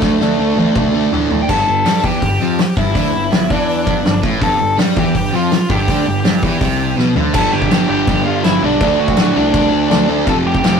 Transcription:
Already playing: lead electric guitar A3 A4
0.01 picked electric bass D2, distorted electric guitar D3 A3 D4, kick, snare
0.19 picked electric bass D2, distorted electric guitar D3 A3 D4, snare
0.38 picked electric bass D2, distorted electric guitar D3 A3 D4
0.56 picked electric bass D2, distorted electric guitar D3 A3 D4, high tom
0.75 picked electric bass D2, distorted electric guitar D3 A3 D4, kick, mid tom
0.93 picked electric bass D2, distorted electric guitar D3 A3 D4
1.11 picked electric bass A2, distorted electric guitar D3 A3 D4, floor tom
1.31 distorted electric guitar D3 A3 D4, floor tom
1.42 lead electric guitar G5
1.49 picked electric bass G1, distorted electric guitar G2, lead electric guitar A4 A5, kick, crash
1.66 picked electric bass G1, distorted electric guitar G2
1.84 picked electric bass G2, distorted electric guitar G3, snare, open hi-hat
2.03 picked electric bass E2, distorted electric guitar E3, lead electric guitar G4 G5, kick
2.22 picked electric bass G1, distorted electric guitar G2, kick, open hi-hat
2.40 picked electric bass F2, distorted electric guitar F3
2.59 muted picked electric bass stroke, muted overdriven electric guitar stroke, muted distorted electric guitar stroke, snare, open hi-hat
2.77 picked electric bass G1, distorted electric guitar G2, lead electric guitar E4 E5, kick
2.95 picked electric bass D2, distorted electric guitar D3, kick, open hi-hat
3.13 picked electric bass G1, distorted electric guitar G2
3.31 picked electric bass G1, distorted electric guitar G2, snare, open hi-hat
3.50 picked electric bass E2, distorted electric guitar E3, lead electric guitar D4 D5, kick
3.69 open hi-hat
3.87 picked electric bass G1, distorted electric guitar G2, kick
4.05 picked electric bass G1, distorted electric guitar G2, snare, open hi-hat
4.23 picked electric bass A1, distorted electric guitar A2, kick
4.42 picked electric bass G1, distorted electric guitar G2, lead electric guitar A4 A5, kick, open hi-hat
4.59 picked electric bass G1, distorted electric guitar G2
4.78 picked electric bass G2, distorted electric guitar G3, snare, open hi-hat
4.96 picked electric bass E2, distorted electric guitar E3, lead electric guitar G4 G5, kick
5.15 picked electric bass G1, distorted electric guitar G2, lead electric guitar G4 G5, kick, open hi-hat
5.33 picked electric bass F2, distorted electric guitar F3, lead electric guitar F4 F5
5.51 muted overdriven electric guitar stroke, muted distorted electric guitar stroke, muted picked electric bass stroke, snare, open hi-hat
5.70 picked electric bass G1, distorted electric guitar G2, lead electric guitar G4 G5, kick
5.88 picked electric bass D2, distorted electric guitar D3, kick, open hi-hat
6.07 picked electric bass G1, distorted electric guitar G2
6.25 picked electric bass G1, distorted electric guitar G2, snare, open hi-hat
6.43 picked electric bass E2, distorted electric guitar E3, kick
6.61 picked electric bass C2, distorted electric guitar C3, kick, open hi-hat
6.97 picked electric bass B1, distorted electric guitar B2, snare
7.16 picked electric bass D2, distorted electric guitar D3, floor tom
7.34 picked electric bass G1, distorted electric guitar G2 D3 G3, lead electric guitar A4 A5, kick, crash
7.52 picked electric bass G1, lead electric guitar G4 G5
7.62 kick
7.71 picked electric bass G1, distorted electric guitar G2 D3 G3, snare, crash
7.89 picked electric bass G1, distorted electric guitar G2 D3 G3, lead electric guitar G4 G5
8.07 picked electric bass G1, distorted electric guitar G2 D3 G3, kick, crash
8.26 picked electric bass G2, lead electric guitar F4 F5
8.44 picked electric bass G1, distorted electric guitar G2 D3 G3, lead electric guitar E4 E5, snare, crash
8.62 picked electric bass B1, distorted electric guitar G2 D3 G3, lead electric guitar D4 D5
8.80 picked electric bass D2, distorted electric guitar D3 A3 D4, kick, crash
8.99 picked electric bass D2, lead electric guitar F#4 F#5
9.08 kick
9.17 picked electric bass A2, distorted electric guitar D3 A3 D4, snare, crash
9.36 picked electric bass C2, distorted electric guitar D3 A3 D4, lead electric guitar D4 D5
9.53 picked electric bass C2, distorted electric guitar D3 A3 D4, kick, crash
9.72 picked electric bass D2
9.90 picked electric bass D2, distorted electric guitar D3 A3 D4, snare, crash
10.08 picked electric bass D2, distorted electric guitar D3 A3 D4
10.26 picked electric bass F1, distorted electric guitar F2 C3 F3, lead electric guitar A4 A5, kick, crash
10.45 picked electric bass F1, lead electric guitar G4 G5
10.54 kick
10.64 picked electric bass F1, distorted electric guitar F2 C3 F3, snare, crash

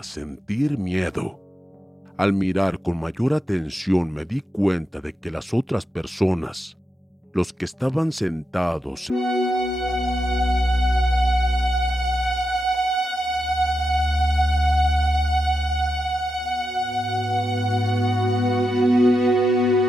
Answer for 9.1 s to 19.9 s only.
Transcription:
Already playing: synth drone B3 F#4
9.14 synth drone B1, violin section F#5
12.75 synth drone D2
16.34 synth drone G#2 B3 F#4

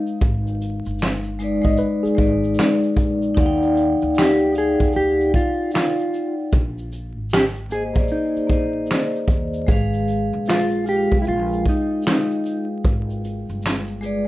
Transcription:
Already playing: vibraphone G#3 D#4 B4 F5
0.07 shaker
0.21 upright bass G#1, kick, shaker
0.47 shaker
0.61 closed hi-hat, shaker
0.85 upright bass G1, shaker
0.99 finger snap, snare, shaker
1.23 shaker
1.39 vibraphone G#3 D#4 B4, closed hi-hat, shaker
1.44 vibraphone D5
1.62 upright bass G#1, vibraphone G#3 D#4 B4, tine electric piano D#5, kick
1.67 vibraphone D5
1.77 tine electric piano B4, shaker
2.03 tine electric piano G#4, muted upright bass stroke, shaker
2.15 upright bass G#1, vibraphone G#3 D#4 B4, kick
2.20 vibraphone D5, closed hi-hat, shaker
2.44 shaker
2.55 shaker
2.59 finger snap, snare
2.84 shaker
2.97 upright bass A#1, kick, closed hi-hat, shaker
3.22 shaker
3.34 upright bass D#2, vibraphone D#4 D5 F5, kick, shaker
3.39 vibraphone F#5
3.46 vibraphone G5
3.63 shaker
3.77 closed hi-hat, shaker
4.02 upright bass D2, shaker
4.15 clean electric guitar G4, finger snap, snare, shaker
4.39 shaker
4.52 vibraphone D#4 D5 F5, closed hi-hat, shaker
4.57 clean electric guitar G#4, vibraphone G5
4.80 upright bass D#2, kick, shaker
4.93 upright bass D2, clean electric guitar G4, shaker
5.21 shaker
5.34 clean electric guitar F4, kick, closed hi-hat, shaker
5.71 clean electric guitar F4, shaker
5.75 finger snap, snare
6.00 shaker
6.14 closed hi-hat, shaker
6.52 upright bass A#1, kick, shaker
6.78 shaker
6.92 closed hi-hat, shaker
7.17 upright bass G#1
7.30 clean electric guitar G4, finger snap, snare, shaker
7.54 shaker
7.69 vibraphone A#3 G#4 C5, clean electric guitar G#4, closed hi-hat, shaker
7.74 vibraphone D#5
7.94 upright bass A#1, vibraphone A#3 G#4 C5, kick
7.98 vibraphone D5
8.08 clean electric guitar D#4, shaker
8.36 muted upright bass stroke, shaker
8.47 upright bass A#1, vibraphone A#3 G#4 C5, kick
8.52 vibraphone D#5, closed hi-hat, shaker
8.86 shaker
8.91 finger snap, snare
9.16 shaker
9.28 upright bass D#2, kick, closed hi-hat, shaker
9.54 shaker
9.67 upright bass G#1, vibraphone G#3 G#4 B4, kick, shaker
9.72 vibraphone F5
9.94 shaker
10.08 closed hi-hat, shaker
10.33 upright bass A#1
10.46 clean electric guitar F4, finger snap, snare, shaker
10.70 shaker
10.84 vibraphone G#3 F4 B4, closed hi-hat, shaker
10.89 clean electric guitar G4, vibraphone G5
10.96 vibraphone F5
11.12 upright bass B1, kick
11.22 clean electric guitar E4, shaker
11.27 upright bass A#1, clean electric guitar F4
11.53 shaker
11.66 clean electric guitar D#4, kick, closed hi-hat, shaker
12.02 shaker
12.07 clean electric guitar D#4, finger snap, snare
12.31 shaker
12.45 closed hi-hat, shaker
12.84 upright bass G#1, kick, shaker
13.10 shaker
13.25 closed hi-hat, shaker
13.49 upright bass G1, shaker
13.62 finger snap, snare, shaker
13.87 shaker
14.01 vibraphone G#3 G#4 B4, closed hi-hat, shaker
14.06 vibraphone D5

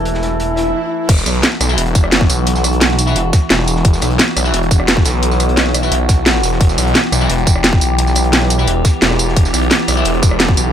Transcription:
Already playing: detuned saw bass E1, synth drone E3 A3 A4, distorted electric guitar E4 B4 E5
0.05 closed hi-hat
0.14 snare
0.23 snare, closed hi-hat
0.40 closed hi-hat, swell
0.56 snare, closed hi-hat
1.09 detuned saw bass E1, synth drone E3 B3 F#4, kick, closed hi-hat, crash
1.18 snare, tambourine
1.26 detuned saw bass B1, cross-stick, closed hi-hat, tambourine
1.34 closed hi-hat
1.43 snare, closed hi-hat
1.61 detuned saw bass B1, cross-stick, closed hi-hat, tambourine
1.69 distorted electric guitar E4 B4 E5, tambourine
1.78 detuned saw bass E1, closed hi-hat
1.86 closed hi-hat
1.95 kick, closed hi-hat, tambourine
2.04 cross-stick
2.12 snare, closed hi-hat
2.21 kick
2.29 detuned saw bass B1, closed hi-hat, tambourine
2.47 closed hi-hat
2.55 snare, tambourine
2.64 cross-stick, closed hi-hat, tambourine
2.73 closed hi-hat
2.81 snare, closed hi-hat
2.91 snare
2.99 closed hi-hat, open hi-hat, tambourine
3.07 distorted electric guitar E4 B4 E5, tambourine
3.16 detuned saw bass E1, closed hi-hat
3.33 kick, snare, closed hi-hat, tambourine
3.50 detuned saw bass E1, snare, closed hi-hat
3.59 cross-stick, snare
3.68 closed hi-hat, tambourine
3.76 snare
3.85 detuned saw bass E1, kick, closed hi-hat
3.93 snare, tambourine
4.02 detuned saw bass B1, cross-stick, closed hi-hat, tambourine
4.10 closed hi-hat
4.18 snare, closed hi-hat
4.37 detuned saw bass B1, cross-stick, closed hi-hat, tambourine
4.45 distorted electric guitar E4 B4 E5, tambourine
4.54 detuned saw bass E1, closed hi-hat
4.63 closed hi-hat
4.71 kick, closed hi-hat, tambourine
4.80 cross-stick
4.88 snare, closed hi-hat
4.97 kick
5.05 detuned saw bass B1, snare, closed hi-hat, tambourine
5.22 closed hi-hat
5.31 snare, tambourine
5.40 cross-stick, closed hi-hat, tambourine
5.49 closed hi-hat
5.57 snare, closed hi-hat
5.66 snare
5.74 cross-stick, snare, closed hi-hat, open hi-hat, tambourine
5.83 distorted electric guitar E4 B4 E5, tambourine
5.92 detuned saw bass B1, closed hi-hat
6.08 kick, snare, closed hi-hat, tambourine
6.26 snare, closed hi-hat
6.35 cross-stick, snare
6.43 detuned saw bass E1, closed hi-hat, tambourine
6.52 snare
6.61 detuned saw bass E1, synth drone G4, kick, closed hi-hat
6.69 snare, tambourine
6.78 detuned saw bass B1, cross-stick, closed hi-hat, tambourine
6.87 closed hi-hat
6.95 snare, closed hi-hat
7.12 detuned saw bass B1, cross-stick, closed hi-hat, tambourine
7.21 distorted electric guitar E4 B4 E5, tambourine
7.30 detuned saw bass E1, closed hi-hat
7.38 closed hi-hat
7.47 kick, closed hi-hat, tambourine
7.55 cross-stick
7.64 snare, closed hi-hat
7.73 kick
7.81 detuned saw bass B1, closed hi-hat, tambourine
7.98 closed hi-hat
8.06 snare, tambourine
8.15 cross-stick, closed hi-hat, tambourine
8.24 closed hi-hat
8.33 snare, closed hi-hat
8.42 snare
8.50 closed hi-hat, open hi-hat, tambourine
8.59 distorted electric guitar E4 B4 E5, tambourine
8.68 detuned saw bass E1, closed hi-hat
8.85 kick, snare, closed hi-hat, tambourine
9.02 detuned saw bass E1, snare, closed hi-hat
9.10 cross-stick, snare
9.19 closed hi-hat, tambourine
9.29 snare
9.36 detuned saw bass E1, kick, closed hi-hat
9.45 snare, tambourine
9.54 detuned saw bass B1, cross-stick, closed hi-hat, tambourine
9.71 snare, closed hi-hat
9.88 detuned saw bass B1, cross-stick, closed hi-hat, tambourine
9.97 distorted electric guitar E4 B4 E5, tambourine
10.05 detuned saw bass E1, closed hi-hat
10.14 closed hi-hat
10.23 kick, closed hi-hat, tambourine
10.31 cross-stick
10.39 snare, closed hi-hat
10.49 kick
10.57 detuned saw bass B1, closed hi-hat, tambourine

